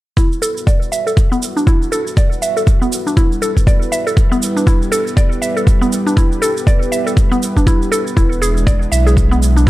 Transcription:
0.17 G3 B3 E4 F#4 B4, kick, shaker
0.32 shaker
0.42 A4, shaker
0.57 shaker
0.67 D5, kick, shaker
0.82 shaker
0.92 E5, shaker
1.07 A4, shaker
1.17 kick, shaker
1.32 B3, shaker
1.42 shaker
1.57 D4, shaker
1.67 E4, kick, shaker
1.82 shaker
1.92 A4, shaker
2.07 shaker
2.17 D5, kick, shaker
2.32 shaker
2.42 E5, shaker
2.57 A4, shaker
2.67 kick, shaker
2.82 B3, shaker
2.92 shaker
3.07 D4, shaker
3.17 E4, kick, shaker
3.32 shaker
3.42 A4, shaker
3.57 kick, shaker
3.67 D5, kick, shaker
3.82 shaker
3.92 E5, shaker
4.07 A4, shaker
4.17 G4, kick, shaker
4.32 B3, shaker
4.42 shaker
4.57 D4, shaker
4.67 E4, kick, shaker
4.82 shaker
4.92 A4, shaker
5.07 shaker
5.17 D5, kick, shaker
5.32 shaker
5.42 E5, shaker
5.57 A4, shaker
5.67 kick, shaker
5.81 B3, shaker
5.92 shaker
6.07 D4, shaker
6.17 E4, kick, shaker
6.32 shaker
6.42 A4, shaker
6.57 shaker
6.67 D5, kick, shaker
6.82 shaker
6.92 E5, shaker
7.07 A4, shaker
7.17 kick, shaker
7.32 B3, shaker
7.43 shaker
7.57 D4, kick, shaker
7.67 E4, kick, shaker
7.82 shaker
7.92 A4, shaker
8.07 shaker
8.17 E1 G#3 D4 E4, kick, shaker
8.32 shaker
8.42 G#4, shaker
8.57 shaker
8.67 D5, kick, shaker
8.82 shaker
8.92 B1 E5, shaker
9.06 G#4, shaker
9.17 kick, shaker
9.31 B3, shaker
9.42 shaker
9.56 D4, shaker
9.67 E4

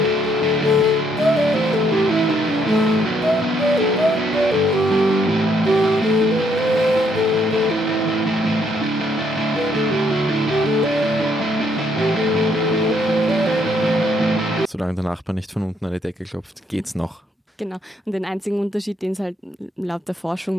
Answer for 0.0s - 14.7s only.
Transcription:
Already playing: A4
0.04 D3 F#3 A3 D4
0.25 A4
0.42 D3 F#3 A3 D4
0.61 D3 F#3 A3 D4 A4
0.81 D3 F#3 A3 D4
1.18 D3 F#3 A3 D4 E5
1.35 D3 F#3 A3 D4 D5
1.54 C3 E3 A3 E4 C5
1.74 A4
1.91 C3 E3 A3 E4 G4
2.09 C3 E3 A3 E4
2.29 C3 E3 A3 D#4 E4
2.48 D4
2.66 C3 E3 A3 E4
2.86 C3 E3 A3 E4
3.05 B2 F#3 B3 D4
3.22 E5
3.41 B2 F#3 B3 D4
3.60 B2 F#3 B3 D4 D5
3.78 B2 F#3 B3 D4 A4
3.97 E5
4.17 B2 F#3 B3 D4
4.33 B2 F#3 B3 D4 D5
4.52 G2 D3 G3 B3 D4 A4
4.73 G4
4.90 G2 D3 G3 B3 D4
5.09 G2 D3 G3 B3 D4
5.27 A2 E3 A3 C4 E4
5.65 A2 E3 A3 C4 E4 G4
5.83 A2 E3 A3 C4 E4
6.01 A2 E3 A3 C4 E4 A4
6.20 A2 E3 A3 C4 E4
6.31 B4
6.37 A2 E3 A3 C4 E4
6.56 A2 E3 A3 C4 E4 C5
6.76 A2 E3 A3 C4 E4
6.95 A2 E3 A3 C4 E4
7.14 A2 E3 A3 C4 E4 A4
7.33 A2 E3 A3 C4 E4
7.51 A2 E3 A3 C4 E4 A4
7.68 A2 E3 A3 C4 E4
7.86 A2 E3 A3 C4 E4
8.06 A2 E3 A3 C4 E4
8.26 A2 E3 A3 C4 E4
8.44 A2 E3 A3 C4 E4
8.62 A2 E3 A3 C4 E4
8.81 D3 A3 D4 E4
8.99 D3 A3 D4 E4
9.18 D3 A3 D4 E4
9.36 D3 A3 D4 E4
9.55 D3 A3 D4 E4 B4
9.74 D3 A3 D4 E4 A4
9.90 D3 A3 D4 E4 G4
10.09 D3 A3 D4 E4 F#4
10.28 D3 A3 D4 E4
10.46 D3 A3 D4 E4 G4
10.64 D3 A3 D4 E4 A4
10.83 D3 A3 D4 E4 D5
11.02 D3 A3 D4 E4
11.21 D3 A3 D4 E4
11.40 D3 A3 D4 E4
11.60 D3 A3 D4 E4
11.77 D3 A3 D4 E4
11.97 A2 E3 A3 C4 E4 G4
12.15 A2 E3 A3 C4 E4 A4
12.34 A2 E3 A3 C4 E4
12.53 A2 E3 A3 C4 E4 A4
12.71 A2 E3 A3 C4 E4
12.90 A2 E3 A3 C4 E4 C5
13.08 A2 E3 A3 C4 E4
13.28 A2 E3 A3 C4 E4 D5
13.46 A2 E3 A3 C4 E4 C5
13.64 A2 E3 A3 C4 E4 C5
13.83 A2 E3 A3 C4 E4
14.01 A2 E3 A3 C4 E4
14.19 A2 E3 A3 C4 E4
14.38 A2 E3 A3 C4 E4
14.57 A2 E3 A3 C4 E4 G4

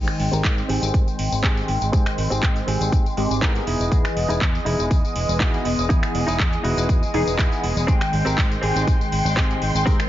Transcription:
Already playing: D#3 G#3 C4 G5 C6
0.08 finger snap, closed hi-hat, tambourine
0.19 G#1, muted clean electric guitar stroke, open hi-hat
0.32 G#1 C4 G4 A#4, closed hi-hat, tambourine
0.44 G#2, kick, clap, closed hi-hat, tambourine
0.56 muted clean electric guitar stroke, tambourine
0.68 G#1 C4 G4 G#4, open hi-hat
0.82 G#1, closed hi-hat, tambourine
0.94 kick, closed hi-hat, tambourine
1.07 muted fingered electric bass stroke, tambourine
1.19 G#1, open hi-hat
1.32 G#1, tambourine
1.43 D#3 G#3 C4 G4 G#4, kick, clap, closed hi-hat, tambourine
1.57 tambourine
1.68 G#1, open hi-hat
1.81 G#1, closed hi-hat, tambourine
1.92 G#2 D#3 G#3 C4 G4 G#4 G5, kick, closed hi-hat, tambourine
2.06 finger snap, closed hi-hat, tambourine
2.17 G#1, muted clean electric guitar stroke, open hi-hat
2.30 G#1 C4 G4 G#4, closed hi-hat, tambourine
2.43 G#2, kick, clap, closed hi-hat, tambourine
2.55 muted clean electric guitar stroke, closed hi-hat, tambourine
2.67 G#1 C4 G4 G#4, open hi-hat
2.80 G#1, closed hi-hat, tambourine
2.92 G#2, kick, closed hi-hat, tambourine
3.06 tambourine
3.17 G#1 D#3 G#3 C4 G4, open hi-hat
3.30 G#1, closed hi-hat, tambourine
3.41 G#2 E3 B3 C4 D#4 G4 G#4 A#4, kick, clap, closed hi-hat, tambourine
3.55 closed hi-hat, tambourine
3.66 E1 D#4 E4 G#4 D#6, open hi-hat
3.80 E1, tambourine
3.91 E2 E3 B3 G#4 D#5, kick, closed hi-hat, tambourine
4.05 finger snap, closed hi-hat, tambourine
4.16 E1, muted clean electric guitar stroke, open hi-hat
4.29 E1 D#4 E4 G#4, closed hi-hat, tambourine
4.41 E2, kick, clap, closed hi-hat, tambourine
4.53 muted clean electric guitar stroke, tambourine
4.65 E1 D#4 E4 G#4, open hi-hat
4.79 E1, closed hi-hat, tambourine
4.91 kick, closed hi-hat, tambourine
5.05 tambourine
5.16 E1, open hi-hat
5.29 E1, tambourine
5.40 E2 E3 B3 D#4 E4 F#4 G#4 D#5, kick, clap, closed hi-hat, tambourine
5.54 tambourine
5.65 E1, open hi-hat
5.78 E1, tambourine
5.89 E2 E3 B3 D#4 E4 G#4 D#5, kick, closed hi-hat, tambourine
6.03 finger snap, closed hi-hat, tambourine
6.14 E1, muted clean electric guitar stroke, open hi-hat
6.27 E1 D#4 E4 G#4, closed hi-hat, tambourine
6.40 E2, kick, clap, closed hi-hat, tambourine
6.52 muted clean electric guitar stroke, closed hi-hat, tambourine
6.63 E1 D#4 E4 F#4, open hi-hat
6.77 E1, closed hi-hat, tambourine
6.89 E2, kick, closed hi-hat, tambourine
7.02 muted fingered electric bass stroke, tambourine
7.14 E1 E3 B3 D#4 G#4, open hi-hat
7.27 E1, tambourine
7.38 E2 E3 B3 D#4 E4 G#4 D#5, kick, clap, closed hi-hat, tambourine
7.52 closed hi-hat, tambourine
7.63 E1, open hi-hat
7.76 E1, closed hi-hat, tambourine
7.87 G#2 D#3 G#3 C4 G4 G#4 G5 C6, kick, closed hi-hat, tambourine
8.01 finger snap, closed hi-hat, tambourine
8.12 G#1, muted clean electric guitar stroke, open hi-hat
8.25 G#1 C4 G4 A#4, closed hi-hat, tambourine
8.38 G#2, kick, clap, closed hi-hat, tambourine
8.50 muted clean electric guitar stroke, tambourine
8.61 G#1 C4 G4 G#4, open hi-hat
8.76 G#1, closed hi-hat, tambourine
8.88 kick, closed hi-hat, tambourine
9.00 muted fingered electric bass stroke, tambourine
9.12 G#1, open hi-hat
9.25 G#1, tambourine
9.36 G#2 D#3 G#3 C4 G4 G#4 G5, kick, clap, closed hi-hat, tambourine
9.51 tambourine
9.62 G#1, open hi-hat
9.75 G#1, tambourine
9.86 G#2 D#3 G#3 C4 G4 A#4 G5, kick, closed hi-hat, tambourine
10.00 finger snap, closed hi-hat, tambourine

